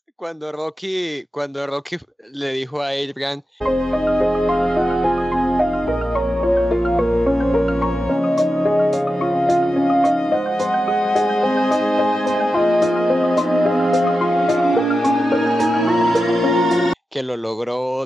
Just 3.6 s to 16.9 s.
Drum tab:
HH |--------|--------|-x-x-x-x|-x-x-x-x|

HH |-x-x-x-x|-x-x-x-x|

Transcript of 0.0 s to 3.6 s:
cuando Rocky, cuando Rocky le dijo a Adrian